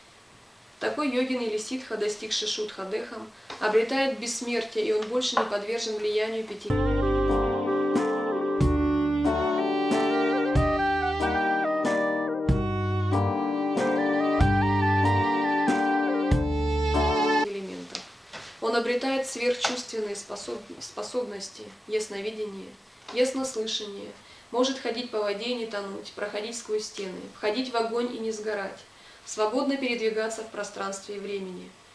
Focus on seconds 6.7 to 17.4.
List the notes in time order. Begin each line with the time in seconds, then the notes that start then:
Already playing: G1 D3 G3 C4
6.70 A4
6.86 A#4
7.02 G4
7.28 D3 G3 A#3, closed hi-hat
7.66 G4
7.94 D3 G3 A#3, snare, closed hi-hat
7.98 A4
8.32 F#4 G4
8.41 G4
8.59 D2 D4 F#4, kick, closed hi-hat
8.78 F#4
9.24 D3 F#3 A3 F#4, closed hi-hat
9.58 G4
9.90 D3 A3 A4, snare, closed hi-hat
10.11 A#4
10.34 C5
10.38 A#4
10.45 C5
10.55 D#2 G4 D#5, kick, closed hi-hat
10.79 G5
11.02 F#5
11.19 D#3 G3 A#3 G5, closed hi-hat
11.25 F#5
11.34 G5
11.65 D#5
11.83 D#3 G3 A#3 D5, snare, closed hi-hat
12.29 A#4
12.35 C5
12.40 A#4
12.49 G2 F#4, kick, closed hi-hat
13.11 D3 G3 A#3 G4, closed hi-hat
13.75 D3 G3 A#3, snare, closed hi-hat
13.80 C5
13.98 D5
14.20 D#5
14.40 G2 G5, kick, closed hi-hat
14.62 A#5
14.82 A5
15.03 D3 G3 A#3 A#5, closed hi-hat
15.45 A5
15.67 D3 G3 A#3 G5, snare, closed hi-hat
16.09 C5
16.15 A#4
16.23 C5
16.31 D2 A4, kick, closed hi-hat
16.94 D3 F#3 A3, closed hi-hat
17.28 A5